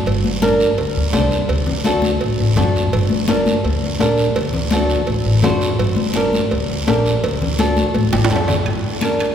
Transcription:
0.06 0.63 G1 medium
0.06 cowbell medium
0.06 high conga soft
0.06 long guiro medium
0.24 high conga medium
0.42 0.67 D4 medium
0.42 0.67 G4 medium
0.42 0.67 A#4 loud
0.42 cowbell medium
0.42 high conga medium
0.42 short guiro medium
0.60 short guiro medium
0.78 0.92 D2 medium
0.78 cowbell medium
0.78 high conga soft
0.78 long guiro medium
0.97 1.11 D2 medium
1.13 1.42 C2 medium
1.13 1.38 D4 medium
1.13 1.39 G4 medium
1.13 1.39 C5 medium
1.13 cowbell medium
1.13 high conga medium
1.13 low timbale medium
1.13 short guiro medium
1.31 short guiro medium
1.49 2.07 D2 medium
1.49 cowbell loud
1.49 high conga soft
1.49 long guiro medium
1.66 low conga medium
1.84 2.11 D4 medium
1.84 2.11 F#4 medium
1.84 2.11 A4 loud
1.84 cowbell medium
1.84 high conga medium
1.84 short guiro medium
2.02 high conga medium
2.02 short guiro medium
2.20 2.36 A1 medium
2.20 cowbell medium
2.20 high conga soft
2.20 long guiro medium
2.40 2.54 A1 medium
2.56 2.87 F#2 medium
2.56 2.82 D4 medium
2.56 2.83 F#4 medium
2.56 2.82 A4 medium
2.56 cowbell medium
2.56 high conga medium
2.56 low conga medium
2.56 low timbale medium
2.56 short guiro medium
2.76 short guiro medium
2.92 3.51 G1 loud
2.92 cowbell loud
2.92 high conga soft
2.92 long guiro medium
3.10 high conga medium
3.28 3.54 D4 medium
3.28 3.54 G4 medium
3.28 3.54 A#4 loud
3.28 cowbell medium
3.28 high conga loud
3.28 short guiro medium
3.46 high conga medium
3.46 short guiro medium
3.64 3.79 D2 medium
3.64 cowbell medium
3.64 high conga soft
3.64 long guiro medium
3.83 3.97 D2 medium
3.99 4.29 A#1 medium
3.99 4.25 D4 medium
3.99 4.25 G4 medium
3.99 4.26 A#4 medium
3.99 cowbell medium
3.99 high conga medium
3.99 low timbale medium
3.99 short guiro medium
4.18 short guiro medium
4.36 4.94 D2 loud
4.36 cowbell loud
4.36 high conga soft
4.36 long guiro medium
4.54 low conga medium
4.71 4.97 D4 medium
4.71 4.97 F#4 medium
4.71 4.98 A4 medium
4.71 cowbell medium
4.71 high conga loud
4.71 short guiro medium
4.90 short guiro medium
5.07 5.22 A1 medium
5.07 cowbell medium
5.07 high conga soft
5.07 long guiro medium
5.26 5.40 A1 medium
5.43 5.73 F#2 medium
5.43 5.69 D4 medium
5.43 5.69 F#4 medium
5.43 5.69 C5 medium
5.43 cowbell medium
5.43 high conga medium
5.43 low conga medium
5.43 low timbale medium
5.43 short guiro medium
5.61 short guiro medium
5.79 6.37 G1 medium
5.79 cowbell loud
5.79 high conga soft
5.79 long guiro medium
5.96 high conga medium
6.14 6.41 D4 medium
6.14 6.41 G4 medium
6.14 6.41 A#4 loud
6.14 cowbell medium
6.14 high conga medium
6.14 short guiro medium
6.33 high conga medium
6.33 short guiro medium
6.51 6.66 D2 medium
6.51 cowbell medium
6.51 high conga soft
6.51 long guiro medium
6.69 6.84 D2 medium
6.87 7.16 A#1 medium
6.87 7.12 D4 medium
6.87 7.13 G4 medium
6.87 7.13 A#4 medium
6.87 cowbell medium
6.87 high conga medium
6.87 low timbale medium
6.87 short guiro medium
7.06 short guiro medium
7.24 7.81 D2 medium
7.24 cowbell loud
7.24 high conga soft
7.24 long guiro medium
7.42 low conga medium
7.59 7.84 D4 medium
7.59 7.84 F#4 medium
7.59 7.84 A4 loud
7.59 cowbell medium
7.59 high conga loud
7.59 short guiro medium
7.77 high conga medium
7.77 short guiro medium
7.94 8.09 A1 medium
7.94 cowbell medium
7.94 high conga medium
7.94 long guiro medium
8.13 8.27 A1 medium
8.13 high conga medium
8.13 high timbale medium
8.25 high timbale medium
8.30 8.60 F#2 medium
8.30 8.56 D4 medium
8.30 8.56 F#4 medium
8.30 8.56 A4 medium
8.30 cowbell medium
8.30 short guiro medium
8.36 low timbale medium
8.48 low conga medium
8.48 low timbale medium
8.48 short guiro medium
8.66 8.81 G2 medium
8.66 high conga soft
8.66 high timbale medium
8.66 long guiro medium
9.01 9.28 D4 medium
9.01 9.28 G4 medium
9.01 9.28 A#4 medium
9.01 high conga medium
9.01 high timbale medium
9.01 short guiro medium
9.20 high timbale medium
9.20 short guiro medium

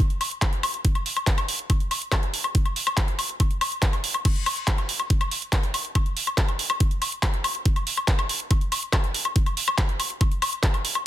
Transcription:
0.10 closed hi-hat soft
0.21 open hi-hat loud
0.21 high woodblock soft
0.31 closed hi-hat soft
0.42 kick loud
0.42 clap loud
0.42 closed hi-hat medium
0.42 high woodblock soft
0.53 closed hi-hat soft
0.63 open hi-hat loud
0.63 high woodblock medium
0.74 closed hi-hat soft
0.85 kick loud
0.85 closed hi-hat loud
0.95 closed hi-hat soft
0.95 high woodblock soft
1.06 open hi-hat loud
1.17 closed hi-hat soft
1.17 high woodblock soft
1.27 kick loud
1.27 clap loud
1.27 closed hi-hat loud
1.38 closed hi-hat soft
1.38 high woodblock medium
1.48 open hi-hat loud
1.59 closed hi-hat soft
1.70 kick loud
1.70 closed hi-hat loud
1.70 high woodblock soft
1.80 closed hi-hat soft
1.91 open hi-hat loud
1.91 high woodblock soft
2.02 closed hi-hat soft
2.12 kick loud
2.12 clap loud
2.12 closed hi-hat medium
2.12 high woodblock medium
2.23 closed hi-hat soft
2.34 open hi-hat loud
2.44 closed hi-hat soft
2.44 high woodblock soft
2.55 kick loud
2.55 closed hi-hat loud
2.66 closed hi-hat soft
2.66 high woodblock soft
2.76 open hi-hat loud
2.87 closed hi-hat soft
2.87 high woodblock medium
2.97 kick loud
2.97 clap loud
2.97 closed hi-hat loud
3.08 closed hi-hat soft
3.19 open hi-hat loud
3.19 high woodblock soft
3.29 closed hi-hat soft
3.40 kick loud
3.40 closed hi-hat loud
3.40 high woodblock soft
3.51 closed hi-hat soft
3.61 open hi-hat loud
3.61 high woodblock medium
3.72 closed hi-hat soft
3.82 kick loud
3.82 clap loud
3.82 closed hi-hat loud
3.93 closed hi-hat soft
3.93 high woodblock soft
4.04 open hi-hat loud
4.14 closed hi-hat soft
4.14 high woodblock soft
4.25 kick loud
4.25 closed hi-hat loud
4.25 crash medium
4.25 high woodblock soft
4.36 closed hi-hat soft
4.46 open hi-hat loud
4.46 high woodblock medium
4.57 closed hi-hat soft
4.68 kick loud
4.68 clap loud
4.68 closed hi-hat medium
4.78 closed hi-hat soft
4.78 high woodblock soft
4.89 open hi-hat loud
5.00 high woodblock soft
5.10 kick loud
5.10 closed hi-hat loud
5.21 closed hi-hat soft
5.21 high woodblock medium
5.31 open hi-hat loud
5.42 closed hi-hat soft
5.53 kick loud
5.53 clap loud
5.53 closed hi-hat loud
5.53 high woodblock soft
5.63 closed hi-hat soft
5.74 open hi-hat loud
5.74 high woodblock soft
5.85 closed hi-hat soft
5.95 kick loud
5.95 closed hi-hat medium
5.95 high woodblock medium
6.06 closed hi-hat soft
6.17 open hi-hat loud
6.27 closed hi-hat soft
6.27 high woodblock soft
6.38 kick loud
6.38 clap loud
6.38 closed hi-hat medium
6.48 closed hi-hat soft
6.48 high woodblock soft
6.59 open hi-hat loud
6.70 high woodblock medium
6.80 kick loud
6.80 closed hi-hat medium
6.91 closed hi-hat soft
7.02 open hi-hat loud
7.02 high woodblock soft
7.12 closed hi-hat soft
7.23 kick loud
7.23 clap loud
7.23 closed hi-hat loud
7.23 high woodblock soft
7.34 closed hi-hat soft
7.44 open hi-hat loud
7.44 high woodblock medium
7.55 closed hi-hat soft
7.66 kick loud
7.66 closed hi-hat medium
7.76 closed hi-hat soft
7.76 high woodblock soft
7.87 open hi-hat loud
7.97 closed hi-hat soft
7.97 high woodblock soft
8.08 kick loud
8.08 clap loud
8.08 closed hi-hat medium
8.19 closed hi-hat soft
8.19 high woodblock medium
8.29 open hi-hat loud
8.40 closed hi-hat soft
8.51 kick loud
8.51 closed hi-hat medium
8.51 high woodblock soft
8.61 closed hi-hat soft
8.72 open hi-hat loud
8.72 high woodblock soft
8.83 closed hi-hat soft
8.93 kick loud
8.93 clap loud
8.93 closed hi-hat medium
8.93 high woodblock medium
9.04 closed hi-hat soft
9.14 open hi-hat loud
9.25 closed hi-hat soft
9.25 high woodblock soft
9.36 kick loud
9.36 closed hi-hat medium
9.46 closed hi-hat soft
9.46 high woodblock soft
9.57 open hi-hat loud
9.68 closed hi-hat soft
9.68 high woodblock medium
9.78 kick loud
9.78 clap loud
9.78 closed hi-hat medium
9.89 closed hi-hat soft
10.00 open hi-hat loud
10.00 high woodblock soft
10.10 closed hi-hat soft
10.21 kick loud
10.21 closed hi-hat medium
10.21 high woodblock soft
10.32 closed hi-hat soft
10.42 open hi-hat loud
10.42 high woodblock medium
10.53 closed hi-hat soft
10.63 kick loud
10.63 clap loud
10.63 closed hi-hat medium
10.74 closed hi-hat soft
10.74 high woodblock soft
10.85 open hi-hat loud
10.95 closed hi-hat soft
10.95 high woodblock soft

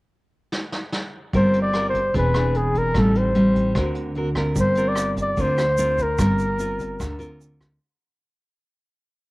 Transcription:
0.52 snare soft
0.72 snare medium
0.92 snare medium
1.33 2.10 G1 medium
1.33 2.12 G3 medium
1.33 1.71 C4 medium
1.33 1.71 F4 medium
1.33 1.71 A#4 medium
1.33 1.60 C5 medium
1.33 kick medium
1.33 closed hi-hat medium
1.53 closed hi-hat soft
1.62 1.86 D5 medium
1.73 2.00 C4 soft
1.73 2.00 F4 soft
1.73 2.00 A#4 medium
1.73 cross-stick medium
1.73 closed hi-hat soft
1.89 2.13 C5 medium
1.94 kick soft
1.94 closed hi-hat soft
2.14 2.91 E1 medium
2.14 2.93 E3 medium
2.14 2.31 C4 medium
2.14 2.31 D4 medium
2.14 2.32 G#4 medium
2.14 2.58 B4 medium
2.14 kick medium
2.14 closed hi-hat medium
2.34 2.92 C4 medium
2.34 2.92 D4 medium
2.34 2.92 G#4 medium
2.34 cross-stick medium
2.34 closed hi-hat soft
2.54 2.80 G#4 medium
2.54 closed hi-hat soft
2.75 3.01 A#4 medium
2.75 kick soft
2.75 closed hi-hat soft
2.94 3.72 A1 medium
2.94 3.74 A2 medium
2.94 3.33 G3 soft
2.94 3.33 C4 medium
2.94 3.33 D#4 medium
2.94 kick medium
2.94 cross-stick medium
2.94 closed hi-hat medium
2.99 3.19 A4 medium
3.15 3.97 C5 medium
3.15 closed hi-hat soft
3.35 3.72 G3 medium
3.35 3.73 C4 medium
3.35 3.73 D#4 medium
3.35 closed hi-hat soft
3.55 kick soft
3.55 closed hi-hat soft
3.75 4.52 D2 medium
3.75 4.55 D3 medium
3.75 4.13 C4 soft
3.75 4.13 F#4 medium
3.75 4.14 A#4 medium
3.75 kick medium
3.75 cross-stick medium
3.75 closed hi-hat medium
3.95 closed hi-hat soft
4.15 4.28 C4 soft
4.15 4.29 F#4 soft
4.15 4.29 A#4 medium
4.15 closed hi-hat soft
4.35 4.76 C4 soft
4.35 4.76 F4 medium
4.35 4.76 A#4 medium
4.35 kick soft
4.35 cross-stick medium
4.35 closed hi-hat soft
4.55 5.33 G1 medium
4.55 5.35 G3 medium
4.55 kick medium
4.55 closed hi-hat medium
4.55 shaker medium
4.60 4.90 C5 medium
4.75 5.34 C4 medium
4.75 5.35 F4 medium
4.75 5.35 A#4 medium
4.75 closed hi-hat soft
4.75 shaker soft
4.88 5.13 D5 medium
4.95 cross-stick medium
4.95 closed hi-hat soft
4.95 shaker medium
5.17 kick soft
5.17 closed hi-hat soft
5.17 shaker soft
5.21 5.42 D5 medium
5.37 6.15 D2 medium
5.37 6.17 D3 medium
5.37 5.64 C4 medium
5.37 5.64 F4 medium
5.37 5.64 A#4 medium
5.37 6.04 C5 medium
5.37 kick medium
5.37 closed hi-hat medium
5.37 shaker medium
5.58 cross-stick medium
5.58 closed hi-hat soft
5.58 shaker soft
5.78 6.04 C4 medium
5.78 6.04 F4 medium
5.78 6.04 A#4 medium
5.78 closed hi-hat soft
5.78 shaker medium
5.98 kick soft
5.98 closed hi-hat soft
5.98 shaker soft
6.02 7.42 A#4 medium
6.18 6.96 G1 medium
6.18 6.97 G3 medium
6.18 6.45 C4 medium
6.18 6.45 F4 soft
6.18 6.45 A#4 medium
6.18 kick medium
6.18 cross-stick medium
6.18 closed hi-hat medium
6.18 shaker medium
6.39 closed hi-hat soft
6.39 shaker soft
6.59 6.99 C4 medium
6.59 7.00 F4 medium
6.59 7.00 A#4 medium
6.59 closed hi-hat soft
6.59 shaker medium
6.80 kick soft
6.80 closed hi-hat soft
6.80 shaker soft
7.00 7.77 D2 medium
7.00 7.79 D3 medium
7.00 kick medium
7.00 cross-stick medium
7.00 closed hi-hat soft
7.00 shaker medium
7.19 7.78 C4 medium
7.19 7.78 F4 medium
7.19 7.79 A#4 medium
7.19 closed hi-hat soft
7.19 shaker soft
7.40 closed hi-hat soft
7.40 shaker medium
7.61 kick soft
7.61 cross-stick medium
7.61 closed hi-hat soft
7.61 shaker soft

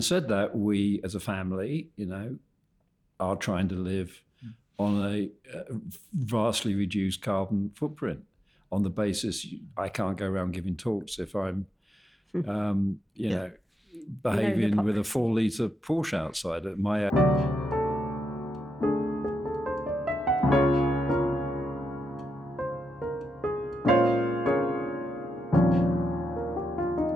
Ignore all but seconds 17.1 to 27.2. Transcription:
17.10 20.49 D2 medium
17.10 20.49 C3 medium
17.10 17.30 G4 medium
17.16 20.50 F#3 medium
17.16 20.51 F#4 medium
17.16 17.67 D5 medium
17.72 18.51 A4 medium
18.80 20.49 D3 soft
18.80 20.49 A3 soft
18.80 19.23 G#4 medium
19.24 19.50 G#4 soft
19.45 19.74 A4 soft
19.66 20.06 C5 medium
19.86 20.23 D5 soft
20.07 20.33 E5 medium
20.27 20.57 F#5 medium
20.43 23.82 C#2 medium
20.43 23.83 C#3 medium
20.51 21.09 A#3 medium
20.51 21.07 C#4 medium
20.51 21.08 F4 medium
20.51 21.07 G#4 medium
20.51 21.07 A#4 medium
20.51 21.07 C#5 medium
21.09 22.15 A#3 soft
21.09 22.14 C#4 soft
21.09 22.15 F4 soft
21.09 22.14 A#4 medium
22.59 23.18 C5 soft
23.02 23.68 A#4 medium
23.44 24.02 G#4 medium
23.85 25.51 A#2 medium
23.85 25.53 G#3 soft
23.85 25.53 A#3 soft
23.85 24.45 C#4 medium
23.85 24.43 F4 medium
23.85 24.43 C#5 medium
23.85 24.43 F5 medium
23.89 24.43 C5 medium
24.46 25.50 C#4 medium
24.46 25.51 G#4 medium
24.46 25.50 A#4 medium
24.46 25.50 C#5 medium
25.53 27.15 D#2 medium
25.53 27.15 A#2 soft
25.53 27.15 F3 soft
25.53 27.15 G3 soft
25.53 27.15 C4 soft
25.53 27.15 C#4 medium
26.36 26.77 A#4 soft
26.56 26.93 G4 soft
26.78 27.04 F4 medium
26.98 27.15 D#4 medium

